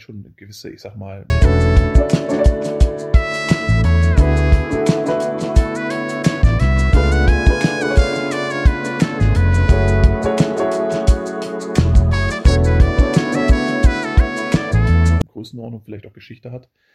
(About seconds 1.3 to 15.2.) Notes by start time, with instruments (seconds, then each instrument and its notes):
Already playing: upright piano G#3 A3 C#4 E4 F#4 G#4, muted trumpet C#5
1.41 fingered electric bass E1, tonewheel organ D3 A3 E4, upright piano A3 C#4 D4 F#4 B4, muted trumpet A4, kick, closed hi-hat, maracas
1.60 maracas
1.77 kick, closed hi-hat
1.94 upright piano A3 C#4 D4 F#4, muted fingered electric bass stroke, kick, maracas
1.98 upright piano D5
2.10 finger snap, snare, closed hi-hat, maracas
2.28 upright piano A3 D4 F#4 C#5, maracas
2.32 upright piano C#5, snare
2.39 upright piano D5
2.44 kick, closed hi-hat, maracas
2.64 closed hi-hat, maracas
2.80 kick, closed hi-hat, maracas
2.99 maracas
3.14 muted trumpet E5, kick, closed hi-hat
3.33 closed hi-hat, maracas
3.49 finger snap, muted fingered electric bass stroke, snare, closed hi-hat, maracas
3.68 fingered electric bass A1, maracas
3.84 fingered electric bass E2, muted trumpet C#5, closed hi-hat
4.03 maracas
4.16 fingered electric bass D2, tonewheel organ D3 B3 F#4, upright piano A3 D4 E4 F#4, trombone section A3 B3 E4, muted trumpet G#4, kick, closed hi-hat, maracas
4.20 upright piano B4
4.37 maracas
4.52 kick, closed hi-hat
4.70 upright piano A3 D4 E4 F#4, muted fingered electric bass stroke, maracas
4.74 upright piano A4
4.86 finger snap, snare, closed hi-hat, maracas
5.04 upright piano A3 D4 E4 F#4, snare, maracas
5.08 upright piano B4
5.20 closed hi-hat, maracas
5.41 snare, closed hi-hat, maracas
5.56 muted trumpet A4, kick, closed hi-hat, maracas
5.75 muted trumpet B4, maracas
5.90 muted trumpet C#5, closed hi-hat
6.09 closed hi-hat, maracas
6.24 muted trumpet C#5, finger snap, snare, closed hi-hat, maracas
6.43 fingered electric bass A1, muted trumpet D5, kick, snare, maracas
6.60 fingered electric bass C2, muted trumpet E5, snare, closed hi-hat
6.79 maracas
6.92 fingered electric bass C#2, tonewheel organ C#3 A3 B3 D4 F4, upright piano A3 D4 F4 G#4, trombone section B3 D4 F4, muted trumpet F5, kick, closed hi-hat, maracas
6.97 upright piano B4
7.12 muted trumpet F#5, maracas
7.28 muted trumpet G#5, kick, closed hi-hat
7.46 upright piano A3 D4 F4 G#4, muted fingered electric bass stroke, kick, maracas
7.50 upright piano B4
7.61 finger snap, snare, closed hi-hat, maracas
7.80 upright piano A3 D4 F4 G#4, muted trumpet F#5, maracas
7.84 upright piano B4
7.90 upright piano C#5
7.96 muted trumpet F5, kick, closed hi-hat, maracas
8.15 maracas
8.31 muted trumpet D5, closed hi-hat, maracas
8.50 muted trumpet C#5, maracas
8.65 muted trumpet B4, kick, closed hi-hat
8.85 closed hi-hat, maracas
9.00 muted trumpet A4, finger snap, snare, closed hi-hat, maracas
9.20 fingered electric bass G#1, muted trumpet G#4, snare, maracas
9.35 fingered electric bass F1, muted trumpet B4, closed hi-hat
9.54 maracas
9.68 fingered electric bass F#1, tonewheel organ F#3 E4 G#4, upright piano A3 E4 F#4 G#4 C#5, trombone section A3 C#4 F#4, kick, closed hi-hat, maracas
9.88 maracas
10.04 kick, closed hi-hat
10.21 upright piano A3 E4 F#4 G#4, muted fingered electric bass stroke, maracas
10.26 upright piano C#5
10.38 finger snap, snare, closed hi-hat, maracas
10.56 upright piano A3 E4 F#4 G#4, maracas
10.60 upright piano C#5
10.72 closed hi-hat, maracas
10.92 snare, maracas
11.07 kick, closed hi-hat, maracas
11.26 maracas
11.42 closed hi-hat
11.61 maracas
11.75 fingered electric bass E1, finger snap, snare, closed hi-hat, maracas
11.95 kick, maracas
12.12 fingered electric bass F#1, muted trumpet C#5, open hi-hat
12.30 muted trumpet D5, maracas
12.44 fingered electric bass E1, trombone section C#3 B3 E4, upright piano D3 B3 F#4 A4, tonewheel organ A3 B3 E4, muted trumpet C#5, kick, closed hi-hat, maracas
12.49 upright piano C#5
12.64 muted trumpet B4, maracas
12.80 muted trumpet D5, kick, closed hi-hat
12.97 upright piano B3 D4 F#4 A4, muted fingered electric bass stroke, kick, maracas
13.02 upright piano C#5
13.14 muted trumpet C#5, finger snap, snare, closed hi-hat, maracas
13.32 upright piano D3 B3 F#4 A4, muted trumpet E5, maracas
13.36 upright piano C#5
13.48 muted trumpet C#5, kick, closed hi-hat, maracas
13.67 closed hi-hat, maracas
13.83 muted trumpet B4, kick, closed hi-hat, maracas
14.02 muted trumpet A4, maracas
14.17 muted trumpet C#5, kick, closed hi-hat
14.37 closed hi-hat, maracas
14.52 muted trumpet D5, finger snap, muted fingered electric bass stroke, snare, closed hi-hat, maracas
14.72 fingered electric bass A1, muted trumpet A4, maracas
14.87 fingered electric bass E2, closed hi-hat
15.06 maracas